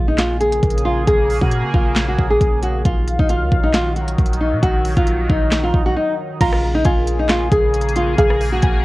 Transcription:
Already playing: A#1 C#3 A#3 G#4
0.08 D#4
0.18 F4, snare, clap, closed hi-hat
0.41 G#4, closed hi-hat
0.52 closed hi-hat
0.63 A#1, kick, closed hi-hat
0.70 closed hi-hat
0.78 closed hi-hat
0.85 F4
1.07 A#1 G#4, kick, closed hi-hat
1.30 open hi-hat
1.41 A#2 F#4, kick
1.51 closed hi-hat
1.64 C#3
1.74 A#1 F4, kick
1.96 snare, clap, closed hi-hat
2.08 F#4
2.18 A#1, kick
2.30 G#4
2.41 A#1, kick, closed hi-hat
2.62 F#4, closed hi-hat
2.85 A#1 D#3 F#3 F4 F5, kick, closed hi-hat
3.08 closed hi-hat
3.19 A#1 D#4, kick
3.29 F4, closed hi-hat
3.41 C#2
3.52 A#1, kick
3.63 D#4
3.74 F4, snare, clap, closed hi-hat
3.96 F#4, closed hi-hat
4.08 closed hi-hat
4.18 A#1, kick, closed hi-hat
4.26 closed hi-hat
4.33 closed hi-hat
4.41 D#4
4.52 A#2
4.63 A#1 D#4 F#4, kick, closed hi-hat
4.85 closed hi-hat, open hi-hat
4.97 A#1 F4, kick, closed hi-hat
5.07 closed hi-hat
5.30 A#1 D#4, kick
5.51 snare, clap, closed hi-hat
5.64 F4
5.74 A#1, kick
5.86 F#4
5.96 D#4
6.41 A#1 C#3 A#3 F4 G#4 A#5, kick, closed hi-hat, crash
6.52 cross-stick
6.75 D#4
6.85 A#1 F4 G#5, kick, closed hi-hat
7.07 closed hi-hat
7.19 D#4
7.29 F4, snare, clap, closed hi-hat
7.52 A#1 G#4, kick, closed hi-hat
7.74 closed hi-hat
7.81 closed hi-hat
7.89 closed hi-hat
7.96 F4, closed hi-hat
8.18 A#1 G#4 F5, kick, closed hi-hat
8.30 cross-stick
8.41 open hi-hat
8.52 F#4
8.62 A#1 G#5, kick, closed hi-hat

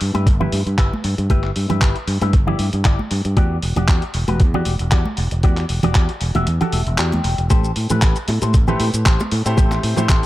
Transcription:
0.01 G2, open hi-hat
0.14 G2 E4 G4 B4, closed hi-hat, high conga
0.27 G1, kick, closed hi-hat
0.40 E4 G4 B4, low conga
0.52 G2, open hi-hat, high conga
0.66 G2, closed hi-hat
0.78 G1 E4 G4 B4, kick, clap, closed hi-hat
0.94 high conga
1.04 G2, muted clean electric guitar stroke, open hi-hat
1.18 G2, muted clean electric guitar stroke, closed hi-hat
1.30 G1 E4 G4 B4, kick, closed hi-hat, high conga
1.44 clap
1.56 G2, open hi-hat
1.69 G2 E4 G4 B4, closed hi-hat, high conga, low conga
1.82 G1, kick, clap, closed hi-hat
1.96 closed hi-hat
2.08 G2, open hi-hat
2.21 G2 E4 G4 B4, closed hi-hat, high conga
2.33 G1, kick, closed hi-hat
2.47 E4 G4 D5, low conga
2.59 G2, open hi-hat, high conga
2.73 G2, closed hi-hat
2.85 G1 E4 G4 D5, kick, clap, closed hi-hat
2.99 high conga
3.11 G2, muted clean electric guitar stroke, open hi-hat
3.25 G2, muted clean electric guitar stroke, closed hi-hat
3.37 E2 F#4 G4 D5, kick, closed hi-hat, high conga
3.62 E1, open hi-hat
3.76 E1 F#4 G4 D5, closed hi-hat, high conga, low conga
3.88 E2, kick, clap, closed hi-hat
4.02 closed hi-hat
4.14 E1, open hi-hat
4.28 E1 F#4 G4 B4, closed hi-hat, high conga
4.40 E2, kick, closed hi-hat
4.54 F#4 G4 D5, low conga
4.65 E1, open hi-hat, high conga
4.79 E1, closed hi-hat
4.91 E2 F#4 G4 D5, kick, clap, closed hi-hat
5.05 high conga
5.17 E1, muted clean electric guitar stroke, open hi-hat
5.31 E1, muted clean electric guitar stroke, closed hi-hat
5.43 E2 F#4 G4 D5, kick, closed hi-hat, high conga
5.57 clap, closed hi-hat
5.69 E1, open hi-hat
5.83 E1 F#4 G4 D5, closed hi-hat, high conga, low conga
5.95 E2, kick, clap, closed hi-hat
6.09 closed hi-hat
6.21 E1, open hi-hat
6.35 E1 F#4 G4 E5, closed hi-hat, high conga, low conga
6.47 E2, closed hi-hat
6.61 F#4 G4 A4, muted fingered electric bass stroke, closed hi-hat, low conga
6.72 E1 E5, open hi-hat, high conga
6.87 E1, closed hi-hat
6.98 E2 F#4 G4 D5 G5, clap, closed hi-hat
7.12 closed hi-hat, high conga
7.24 E1, muted clean electric guitar stroke, open hi-hat
7.38 E1, muted clean electric guitar stroke, closed hi-hat
7.50 A1 G4 A4 C5, kick, closed hi-hat, high conga, shaker
7.64 shaker
7.76 A2, open hi-hat
7.90 A2 G4 A4 B4, closed hi-hat, high bongo, high conga, low conga, shaker
8.02 A1, kick, clap, closed hi-hat, shaker
8.16 closed hi-hat, shaker
8.28 A2, open hi-hat, high bongo
8.42 A2 G4 A4 C5, closed hi-hat, high conga, shaker
8.54 A1, kick, closed hi-hat, shaker
8.68 A3 C4 E4 G4 A4 B4 C5, low conga, shaker
8.80 A2, open hi-hat, high bongo, high conga
8.94 A2, closed hi-hat, shaker
9.05 A1 G4 A4 C5, kick, clap, closed hi-hat, shaker
9.20 high bongo, high conga, shaker
9.31 A2, muted clean electric guitar stroke, open hi-hat
9.45 A2 A3 C4 E4 G4 C5, muted clean electric guitar stroke, closed hi-hat, shaker
9.57 A1 G4 A4 C5, kick, closed hi-hat, high conga, shaker
9.72 clap, high bongo, shaker
9.83 A2, open hi-hat
9.97 A2 A3 C4 E4 G4 A4 C5, closed hi-hat, high conga, low conga, shaker
10.09 A1, kick, clap, closed hi-hat, high bongo, shaker

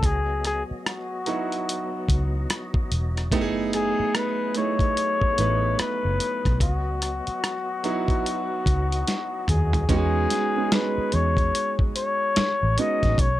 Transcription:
Already playing: F#3
0.02 C#2 B3 F#4 G#4 D#5, kick, closed hi-hat
0.45 G#4, cross-stick, closed hi-hat
0.71 muted fingered electric bass stroke
0.86 F#4, cross-stick, closed hi-hat
1.26 F#3 B3 D#4 E4 F#4, closed hi-hat
1.52 closed hi-hat
1.69 closed hi-hat
2.09 C#2, kick, closed hi-hat
2.50 cross-stick, closed hi-hat
2.74 kick
2.92 E1, closed hi-hat
3.17 cross-stick, closed hi-hat
3.32 F#1 A3 B3 D#4 E4 G4 G#4, kick, closed hi-hat
3.41 G#4
3.73 G#4, cross-stick, closed hi-hat
4.00 muted fingered electric bass stroke
4.15 B4, cross-stick, closed hi-hat
4.54 A3 B3 D#4 E4 G#4 C#5, closed hi-hat
4.79 kick, closed hi-hat
4.97 closed hi-hat
5.21 kick
5.38 A1 A3 B3 D#4 E4 B4, closed hi-hat
5.79 B4, cross-stick, closed hi-hat
6.05 F#1
6.20 closed hi-hat
6.45 B1, kick, cross-stick, closed hi-hat
6.60 C#2 F#4 D#5, kick, closed hi-hat
7.02 cross-stick, closed hi-hat
7.27 muted fingered electric bass stroke, closed hi-hat
7.44 cross-stick, closed hi-hat
7.83 F#3 B3 D#4 E4 F#4, closed hi-hat
8.08 kick, closed hi-hat
8.26 closed hi-hat
8.66 C#2, kick, closed hi-hat
8.92 closed hi-hat
9.07 snare, closed hi-hat
9.48 D#2 G#4, closed hi-hat, mid tom
9.73 closed hi-hat, floor tom
9.89 E2 G#3 B3 C#4 D#4 F#4 G#4, kick, closed hi-hat
10.30 snare, closed hi-hat
10.56 G#3 B3 C#4 D#4 G#4
10.72 B4, snare, closed hi-hat
10.98 muted fingered electric bass stroke
11.12 E2 C#5, closed hi-hat
11.37 kick, closed hi-hat
11.55 closed hi-hat
11.79 kick
11.96 C#5, closed hi-hat
12.36 muted fingered electric bass stroke, snare, closed hi-hat
12.63 A1
12.77 G#3 B3 C#4 D#4 F#4 D#5, closed hi-hat
13.03 A1, kick, snare, closed hi-hat
13.18 B1 C#5, kick, closed hi-hat

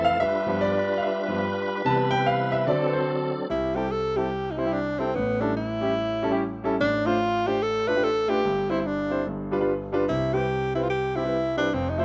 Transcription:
Already playing: F2 E3 A3 C4 E4 A4
0.05 F5
0.20 G3 D4 F4 G4 B4 E5
0.46 G2 F3 B3
0.61 D5
0.98 F5
1.03 E5
1.28 G2 F3 B3
1.85 C3 E3 G3 B3 E4 B4 A5
2.11 G5
2.26 F5
2.52 E5
2.66 D3 F#3 C4 D4 F#4 A4 D5
2.86 B4
2.93 C5
3.49 C2 C3 E4
3.75 G3 C4 E4 G4 A4
3.91 A4
4.16 G3 C4 E4 G4 A4
4.51 D#4
4.57 G3 C4 E4 C5
4.65 G3 C4 E4 G4
4.73 D4
4.99 G3 C4 E4 A4
5.15 A1 A2 B3
5.40 G3 C#4 D4 E4 A4
5.57 E4
5.80 G3 C#4 E4 G4
6.22 G3 C#4 E4 A4
6.30 G3 C#4 E4 G4
6.64 G3 C#4 E4 A4
6.81 A1 A2 D4
7.05 A3 D4 F4 C5
7.46 A3 D4 F4 G4 C5
7.62 A4
7.87 A3 D4 F4 A4 B4
7.95 A3 D4 F4 G4
8.04 A4
8.28 A3 D4 F4 G4 B4
8.45 G1 G2
8.69 G3 C4 E4 C5
8.80 E4
8.86 D4
9.10 G3 C4 E4 C5
9.26 G1 G2
9.51 G3 D4 F4 B4
9.59 G3 D4 F4 B4
9.92 G3 D4 F4 B4
10.09 C2 C3 E4
10.33 G3 C4 E4 G4 B4
10.74 G3 C4 E4 B4
10.83 F4
10.90 G4
11.16 G3 C4 E4 G4
11.23 G3 C4 E4 B4
11.57 G3 C4 D4 E4 B4
11.73 F1 F2 C4
11.90 D#4
11.98 A3 E4 F4 C5

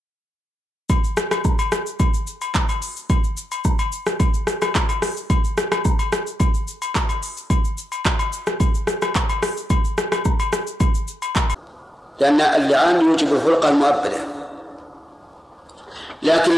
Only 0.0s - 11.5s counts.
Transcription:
0.90 kick, high agogo, shaker
1.04 shaker
1.17 cross-stick, shaker
1.31 cross-stick, high agogo, shaker
1.44 kick, low woodblock, shaker
1.59 high agogo, shaker
1.72 cross-stick, shaker
1.86 shaker
2.00 kick, high agogo, shaker
2.14 shaker
2.27 shaker
2.41 high agogo, shaker
2.54 kick, clap, low woodblock, shaker
2.69 high agogo, shaker
2.82 open hi-hat, shaker
2.97 shaker
3.10 kick, high agogo, shaker
3.24 shaker
3.37 shaker
3.52 high agogo, shaker
3.64 kick, low woodblock, shaker
3.79 high agogo, shaker
3.92 shaker
4.06 cross-stick, shaker
4.20 kick, high agogo, shaker
4.34 shaker
4.47 cross-stick, shaker
4.62 cross-stick, high agogo, shaker
4.75 kick, clap, low woodblock, shaker
4.89 high agogo, shaker
5.02 cross-stick, open hi-hat, shaker
5.17 shaker
5.30 kick, high agogo, shaker
5.44 shaker
5.58 cross-stick, shaker
5.72 cross-stick, high agogo, shaker
5.85 kick, low woodblock, shaker
5.99 high agogo, shaker
6.12 cross-stick, shaker
6.27 shaker
6.40 kick, high agogo, shaker
6.54 shaker
6.68 shaker
6.82 high agogo, shaker
6.95 kick, clap, low woodblock, shaker
7.09 high agogo, shaker
7.23 open hi-hat, shaker
7.37 shaker
7.50 kick, high agogo, shaker
7.65 shaker
7.78 shaker
7.92 high agogo, shaker
8.05 kick, clap, low woodblock, shaker
8.19 high agogo, shaker
8.33 shaker
8.47 cross-stick, shaker
8.60 kick, high agogo, shaker
8.74 shaker
8.87 cross-stick, shaker
9.02 cross-stick, high agogo, shaker
9.15 kick, clap, low woodblock, shaker
9.29 high agogo, shaker
9.43 cross-stick, open hi-hat, shaker
9.57 shaker
9.70 kick, high agogo, shaker
9.85 shaker
9.98 cross-stick, shaker
10.12 cross-stick, high agogo, shaker
10.25 kick, low woodblock, shaker
10.40 high agogo, shaker
10.53 cross-stick, shaker
10.67 shaker
10.80 kick, high agogo, shaker
10.94 shaker
11.08 shaker
11.22 high agogo, shaker
11.35 kick, clap, low woodblock, shaker
11.50 high agogo, shaker

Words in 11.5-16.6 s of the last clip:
لأن اللعان يوجب الفرقة المؤبدة. لكن